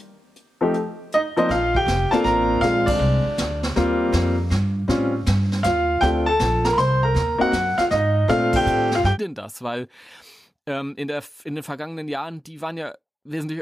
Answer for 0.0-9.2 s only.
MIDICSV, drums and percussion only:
0, 0, Header, 1, 2, 480
1, 0, Start_track
1, 0, Key_signature, -2, "major"
1, 0, Tempo, 376884
1, 464, Time_signature, 3, 2, 24, 8
1, 11690, End_track
2, 0, Start_track
2, 0, Title_t, "Drums"
2, 454, Note_on_c, 9, 42, 43
2, 582, Note_off_c, 9, 42, 0
2, 940, Note_on_c, 9, 42, 53
2, 1067, Note_off_c, 9, 42, 0
2, 1427, Note_on_c, 9, 42, 52
2, 1554, Note_off_c, 9, 42, 0
2, 1744, Note_on_c, 9, 42, 47
2, 1871, Note_off_c, 9, 42, 0
2, 1910, Note_on_c, 9, 25, 49
2, 1910, Note_on_c, 9, 38, 41
2, 2037, Note_off_c, 9, 38, 0
2, 2222, Note_on_c, 9, 36, 53
2, 2350, Note_off_c, 9, 36, 0
2, 2391, Note_on_c, 9, 38, 63
2, 2391, Note_on_c, 9, 44, 49
2, 2519, Note_off_c, 9, 38, 0
2, 2519, Note_off_c, 9, 44, 0
2, 2702, Note_on_c, 9, 38, 38
2, 2829, Note_off_c, 9, 38, 0
2, 2871, Note_on_c, 9, 38, 46
2, 2998, Note_off_c, 9, 38, 0
2, 3344, Note_off_c, 9, 25, 0
2, 3344, Note_on_c, 9, 25, 43
2, 3344, Note_on_c, 9, 38, 43
2, 3471, Note_off_c, 9, 38, 0
2, 3656, Note_on_c, 9, 36, 82
2, 3658, Note_on_c, 9, 49, 70
2, 3784, Note_off_c, 9, 36, 0
2, 3786, Note_off_c, 9, 49, 0
2, 4304, Note_on_c, 9, 38, 60
2, 4304, Note_on_c, 9, 44, 61
2, 4432, Note_off_c, 9, 38, 0
2, 4432, Note_off_c, 9, 44, 0
2, 4623, Note_on_c, 9, 38, 52
2, 4751, Note_off_c, 9, 38, 0
2, 4785, Note_off_c, 9, 25, 0
2, 4785, Note_on_c, 9, 25, 49
2, 4785, Note_on_c, 9, 38, 46
2, 4913, Note_off_c, 9, 38, 0
2, 5260, Note_on_c, 9, 38, 62
2, 5260, Note_on_c, 9, 44, 48
2, 5388, Note_off_c, 9, 38, 0
2, 5388, Note_off_c, 9, 44, 0
2, 5742, Note_on_c, 9, 38, 46
2, 5870, Note_off_c, 9, 38, 0
2, 6230, Note_off_c, 9, 25, 0
2, 6230, Note_on_c, 9, 25, 47
2, 6230, Note_on_c, 9, 38, 45
2, 6358, Note_off_c, 9, 38, 0
2, 6707, Note_on_c, 9, 38, 64
2, 6707, Note_on_c, 9, 44, 53
2, 6834, Note_off_c, 9, 38, 0
2, 6834, Note_off_c, 9, 44, 0
2, 7028, Note_on_c, 9, 38, 37
2, 7155, Note_off_c, 9, 38, 0
2, 7184, Note_on_c, 9, 38, 64
2, 7184, Note_on_c, 9, 44, 64
2, 7312, Note_off_c, 9, 38, 0
2, 7312, Note_off_c, 9, 44, 0
2, 7668, Note_off_c, 9, 25, 0
2, 7668, Note_on_c, 9, 25, 45
2, 7668, Note_on_c, 9, 38, 40
2, 7796, Note_off_c, 9, 38, 0
2, 8147, Note_on_c, 9, 38, 59
2, 8147, Note_on_c, 9, 44, 54
2, 8274, Note_off_c, 9, 38, 0
2, 8274, Note_off_c, 9, 44, 0
2, 8463, Note_on_c, 9, 38, 61
2, 8590, Note_off_c, 9, 38, 0
2, 8631, Note_on_c, 9, 38, 47
2, 8758, Note_off_c, 9, 38, 0
2, 9111, Note_off_c, 9, 25, 0
2, 9111, Note_on_c, 9, 25, 51
2, 9111, Note_on_c, 9, 38, 44
2, 9239, Note_off_c, 9, 38, 0
2, 9590, Note_on_c, 9, 38, 61
2, 9590, Note_on_c, 9, 44, 56
2, 9718, Note_off_c, 9, 38, 0
2, 9718, Note_off_c, 9, 44, 0
2, 9906, Note_on_c, 9, 38, 39
2, 10034, Note_off_c, 9, 38, 0
2, 10070, Note_on_c, 9, 38, 45
2, 10197, Note_off_c, 9, 38, 0
2, 10556, Note_off_c, 9, 25, 0
2, 10556, Note_on_c, 9, 25, 50
2, 10556, Note_on_c, 9, 38, 41
2, 10683, Note_off_c, 9, 38, 0
2, 10861, Note_on_c, 9, 49, 77
2, 10864, Note_on_c, 9, 36, 84
2, 10989, Note_off_c, 9, 49, 0
2, 10991, Note_off_c, 9, 36, 0
2, 11037, Note_on_c, 9, 44, 48
2, 11165, Note_off_c, 9, 44, 0
2, 11350, Note_on_c, 9, 38, 41
2, 11477, Note_off_c, 9, 38, 0
2, 11516, Note_on_c, 9, 38, 45
2, 11644, Note_off_c, 9, 38, 0
2, 11690, Note_off_c, 9, 25, 0
2, 11690, End_track
0, 0, End_of_file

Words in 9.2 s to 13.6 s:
denn das? Weil ähm, in, der, in den vergangenen Jahren, die waren ja wesentlich